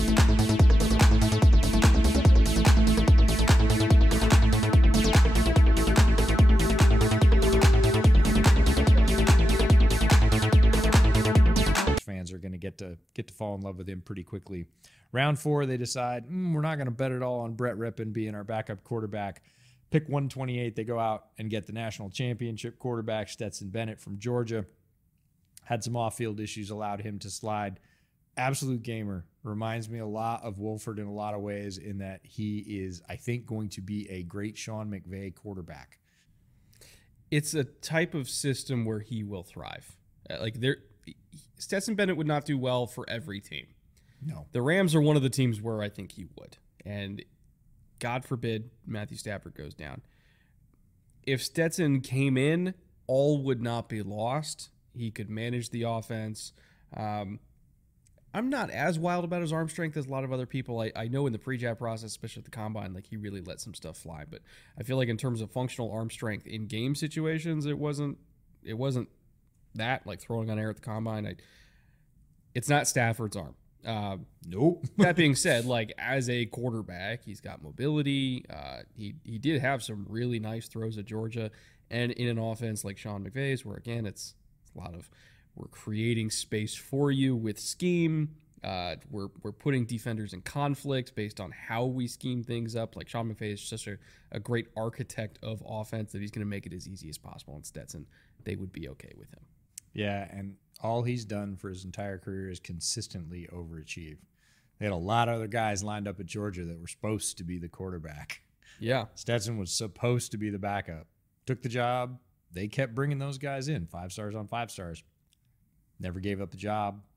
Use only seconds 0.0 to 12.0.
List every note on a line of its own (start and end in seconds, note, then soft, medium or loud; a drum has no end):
0.00 11.98 A3 medium
0.00 5.58 E4 medium
0.00 impact medium
0.08 0.14 A1 medium
0.08 0.14 A3 medium
0.08 cross-stick soft
0.08 closed hi-hat medium
0.18 0.24 A3 medium
0.18 kick loud
0.18 clap loud
0.18 closed hi-hat medium
0.28 0.35 A2 medium
0.28 0.37 A3 medium
0.39 0.45 A2 loud
0.39 0.45 A3 medium
0.39 open hi-hat medium
0.49 0.56 A2 loud
0.49 0.55 A3 medium
0.49 closed hi-hat medium
0.59 0.68 A3 medium
0.59 kick loud
0.59 closed hi-hat medium
0.70 0.76 A1 medium
0.70 0.76 A3 medium
0.70 cross-stick medium
0.80 0.87 A1 loud
0.80 0.86 A3 medium
0.80 0.87 A3 medium
0.80 open hi-hat loud
0.90 0.97 A1 medium
0.90 0.99 A3 medium
0.90 0.97 A3 medium
0.90 closed hi-hat medium
1.01 1.07 A3 medium
1.01 kick loud
1.01 clap loud
1.01 closed hi-hat medium
1.11 1.18 A2 medium
1.11 1.17 A3 medium
1.21 1.28 A2 loud
1.21 1.31 A3 medium
1.21 open hi-hat loud
1.32 1.39 A2 loud
1.32 1.38 A3 medium
1.32 closed hi-hat medium
1.42 1.48 A3 medium
1.42 kick loud
1.42 closed hi-hat medium
1.53 1.59 G1 medium
1.53 1.62 A3 medium
1.63 1.70 G1 loud
1.63 1.69 A3 medium
1.63 open hi-hat loud
1.73 1.80 G1 medium
1.73 1.79 A3 medium
1.73 closed hi-hat medium
1.84 1.93 A3 medium
1.84 kick loud
1.84 cross-stick medium
1.84 clap loud
1.84 closed hi-hat medium
1.94 2.01 C#2 medium
1.94 2.00 A3 medium
2.04 2.11 C#2 loud
2.04 2.10 A3 medium
2.04 open hi-hat loud
2.15 2.21 C#2 loud
2.15 2.24 A3 medium
2.15 2.46 C#4 medium
2.15 closed hi-hat medium
2.25 2.31 A3 medium
2.25 kick loud
2.25 closed hi-hat medium
2.35 2.42 A1 medium
2.35 2.41 A3 medium
2.35 cross-stick soft
2.46 2.52 A1 loud
2.46 2.55 A3 medium
2.46 open hi-hat loud
2.56 2.63 A1 medium
2.56 2.62 A3 medium
2.56 closed hi-hat medium
2.66 2.72 A3 medium
2.66 kick loud
2.66 clap loud
2.66 closed hi-hat medium
2.77 2.83 A1 medium
2.77 2.86 A3 medium
2.87 2.94 A1 loud
2.87 2.93 A3 medium
2.87 open hi-hat medium
2.97 3.04 A1 loud
2.97 3.03 A3 medium
2.97 cross-stick medium
2.97 closed hi-hat medium
3.08 3.17 A3 medium
3.08 kick loud
3.08 closed hi-hat medium
3.18 3.25 A1 medium
3.18 3.24 A3 medium
3.28 3.35 A1 loud
3.28 3.34 A3 medium
3.28 open hi-hat loud
3.39 3.45 A1 medium
3.39 3.48 A3 medium
3.39 closed hi-hat medium
3.49 3.55 A3 medium
3.49 kick loud
3.49 cross-stick soft
3.49 clap loud
3.49 closed hi-hat medium
3.59 3.66 A2 medium
3.59 3.65 A3 medium
3.70 3.76 A2 loud
3.70 3.79 A3 medium
3.70 open hi-hat loud
3.80 3.87 A2 loud
3.80 3.86 A3 medium
3.80 closed hi-hat medium
3.90 3.96 A3 medium
3.90 kick loud
3.90 closed hi-hat medium
4.01 4.08 A1 medium
4.01 4.10 A3 medium
4.11 4.18 A1 loud
4.11 4.17 A3 medium
4.11 4.18 A3 medium
4.11 cross-stick medium
4.11 open hi-hat loud
4.21 4.28 A1 loud
4.21 4.27 A3 medium
4.21 4.28 A3 medium
4.21 clap soft
4.21 closed hi-hat medium
4.32 4.41 A3 medium
4.32 kick loud
4.32 clap loud
4.32 closed hi-hat medium
4.42 4.49 A2 medium
4.42 4.48 A3 medium
4.53 4.59 A2 medium
4.53 4.59 A3 medium
4.53 open hi-hat loud
4.63 4.70 A2 medium
4.63 4.72 A3 medium
4.63 cross-stick soft
4.63 closed hi-hat medium
4.73 4.79 A3 medium
4.73 kick loud
4.73 closed hi-hat medium
4.84 4.90 G1 medium
4.84 4.90 A3 medium
4.94 5.01 G1 loud
4.94 5.03 A3 loud
4.94 open hi-hat loud
5.04 5.11 G1 medium
5.04 5.10 A3 loud
5.04 closed hi-hat medium
5.15 5.24 A3 medium
5.15 kick loud
5.15 clap loud
5.15 closed hi-hat medium
5.25 5.32 A#1 medium
5.25 5.31 A3 medium
5.25 cross-stick medium
5.35 5.42 A#1 loud
5.35 5.41 A3 medium
5.35 open hi-hat loud
5.46 5.52 A#1 loud
5.46 5.49 E4 medium
5.46 closed hi-hat medium
5.56 5.62 A3 medium
5.56 11.98 G4 medium
5.56 kick loud
5.56 cross-stick soft
5.56 closed hi-hat medium
5.66 5.73 A1 medium
5.66 5.75 A3 medium
5.77 5.83 A1 loud
5.77 5.83 A3 medium
5.77 open hi-hat loud
5.87 5.94 A1 medium
5.87 5.93 A3 medium
5.87 closed hi-hat medium
5.97 6.06 A3 medium
5.97 kick loud
5.97 clap loud
5.97 closed hi-hat medium
6.08 6.14 A1 medium
6.08 6.14 A3 medium
6.18 6.25 A1 loud
6.18 6.24 A3 medium
6.18 cross-stick medium
6.18 open hi-hat medium
6.28 6.35 A1 loud
6.28 6.37 A3 medium
6.28 closed hi-hat medium
6.39 6.45 A3 medium
6.39 kick loud
6.39 closed hi-hat medium
6.49 6.56 A1 medium
6.49 6.55 A3 medium
6.59 6.66 A1 loud
6.59 6.68 A3 medium
6.59 open hi-hat loud
6.70 6.76 A1 medium
6.70 6.76 A3 medium
6.70 cross-stick soft
6.70 closed hi-hat medium
6.80 6.86 A3 medium
6.80 kick loud
6.80 clap loud
6.80 closed hi-hat medium
6.90 6.97 A2 medium
6.90 6.99 A3 medium
7.01 7.08 A2 loud
7.01 7.07 A3 medium
7.01 open hi-hat medium
7.11 7.18 A2 medium
7.11 7.17 A3 medium
7.11 closed hi-hat medium
7.22 7.30 A3 medium
7.22 kick loud
7.22 closed hi-hat medium
7.32 7.39 A1 medium
7.32 7.38 A3 medium
7.32 cross-stick medium
7.42 7.49 A1 loud
7.42 7.48 A3 medium
7.42 7.49 A3 medium
7.42 open hi-hat loud
7.53 7.59 A1 medium
7.53 7.62 A3 medium
7.53 7.59 A3 medium
7.53 closed hi-hat medium
7.63 7.69 A3 medium
7.63 kick loud
7.63 clap loud
7.63 closed hi-hat medium
7.73 7.80 A2 medium
7.73 7.79 A3 medium
7.84 7.90 A2 loud
7.84 7.93 A3 medium
7.84 open hi-hat medium
7.94 8.01 A2 loud
7.94 8.00 A3 medium
7.94 closed hi-hat medium
8.04 8.10 A3 medium
8.04 kick loud
8.04 closed hi-hat medium
8.15 8.21 G1 medium
8.15 8.24 A3 medium
8.25 8.32 G1 loud
8.25 8.31 A3 medium
8.25 open hi-hat loud
8.35 8.42 G1 medium
8.35 8.41 A3 medium
8.35 closed hi-hat medium
8.46 8.55 A3 medium
8.46 kick loud
8.46 cross-stick medium
8.46 clap loud
8.46 closed hi-hat medium
8.56 8.63 C#2 medium
8.56 8.62 A3 medium
8.66 8.73 C#2 loud
8.66 8.72 A3 medium
8.66 open hi-hat medium
8.77 8.83 C#2 loud
8.77 8.86 A3 medium
8.77 9.08 C#4 loud
8.77 closed hi-hat medium
8.87 8.93 A3 medium
8.87 kick loud
8.87 closed hi-hat medium
8.97 9.04 A1 medium
8.97 9.03 A3 medium
8.97 cross-stick soft
9.08 9.14 A1 loud
9.08 9.17 A3 medium
9.08 open hi-hat loud
9.18 9.25 A1 medium
9.18 9.24 A3 medium
9.18 closed hi-hat medium
9.28 9.34 A3 medium
9.28 kick loud
9.28 clap loud
9.28 closed hi-hat medium
9.39 9.45 A1 medium
9.39 9.48 A3 medium
9.49 9.56 A1 loud
9.49 9.55 A3 medium
9.49 open hi-hat medium
9.59 9.66 A1 loud
9.59 9.65 A3 medium
9.59 cross-stick medium
9.59 closed hi-hat medium
9.70 9.79 A3 medium
9.70 kick loud
9.70 closed hi-hat medium
9.80 9.87 A1 medium
9.80 9.86 A3 medium
9.90 9.97 A1 loud
9.90 9.96 A3 medium
9.90 open hi-hat loud
10.01 10.08 A1 medium
10.01 10.10 A3 medium
10.01 closed hi-hat medium
10.11 10.17 A3 medium
10.11 kick loud
10.11 cross-stick soft
10.11 clap loud
10.11 closed hi-hat medium
10.21 10.28 A2 medium
10.21 10.28 A3 medium
10.32 10.39 A2 loud
10.32 10.41 A3 medium
10.32 open hi-hat medium
10.42 10.49 A2 loud
10.42 10.48 A3 medium
10.42 closed hi-hat medium
10.53 10.59 A3 medium
10.53 kick loud
10.53 closed hi-hat medium
10.63 10.70 A1 medium
10.63 10.72 A3 medium
10.73 10.80 A1 medium
10.73 10.80 A3 medium
10.73 10.79 A3 medium
10.73 cross-stick medium
10.73 open hi-hat loud
10.84 10.90 A1 medium
10.84 10.90 A3 medium
10.84 closed hi-hat medium
10.94 11.03 A3 medium
10.94 kick loud
10.94 clap loud
10.94 closed hi-hat medium
11.04 11.11 A2 medium
11.04 11.10 A3 medium
11.15 11.21 A2 loud
11.15 11.21 A3 medium
11.15 open hi-hat medium
11.25 11.32 A2 medium
11.25 11.34 A3 medium
11.25 cross-stick soft
11.25 closed hi-hat medium
11.35 11.41 A3 medium
11.35 kick loud
11.35 closed hi-hat medium
11.46 11.52 A#1 medium
11.46 11.52 A3 medium
11.56 11.63 G1 loud
11.56 11.62 A3 loud
11.56 open hi-hat loud
11.66 11.73 G1 medium
11.66 11.72 E4 medium
11.66 closed hi-hat medium
11.77 11.80 G3 medium
11.77 clap loud
11.77 closed hi-hat medium
11.87 11.94 D2 medium
11.87 11.96 A4 medium
11.87 cross-stick medium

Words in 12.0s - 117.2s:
fans are going to get to get to fall in love with him pretty quickly. Round four, they decide mm, we're not going to bet it all on Brett Rypien being our backup quarterback. Pick 128, they go out and get the national championship quarterback Stetson Bennett from Georgia. Had some off-field issues, allowed him to slide. Absolute gamer reminds me a lot of Wolford in a lot of ways in that he is, I think, going to be a great Sean McVay quarterback it's a type of system where he will thrive. Uh, like there, Stetson Bennett would not do well for every team. No, the Rams are one of the teams where I think he would, and God forbid Matthew Stafford goes down. If Stetson came in, all would not be lost. He could manage the offense. Um, I'm not as wild about his arm strength as a lot of other people. I, I know in the pre-jab process, especially at the combine, like he really let some stuff fly. But I feel like in terms of functional arm strength in game situations, it wasn't it wasn't that like throwing on air at the combine. I, it's not Stafford's arm. Uh, nope. that being said, like as a quarterback, he's got mobility. Uh, he he did have some really nice throws at Georgia, and in an offense like Sean McVay's, where again it's, it's a lot of we're creating space for you with scheme. Uh, we're, we're putting defenders in conflict based on how we scheme things up. Like Sean McVay is such a, a great architect of offense that he's going to make it as easy as possible. And Stetson, they would be okay with him. Yeah, and all he's done for his entire career is consistently overachieve. They had a lot of other guys lined up at Georgia that were supposed to be the quarterback. Yeah. Stetson was supposed to be the backup. Took the job. They kept bringing those guys in, five stars on five stars. Never gave up the job.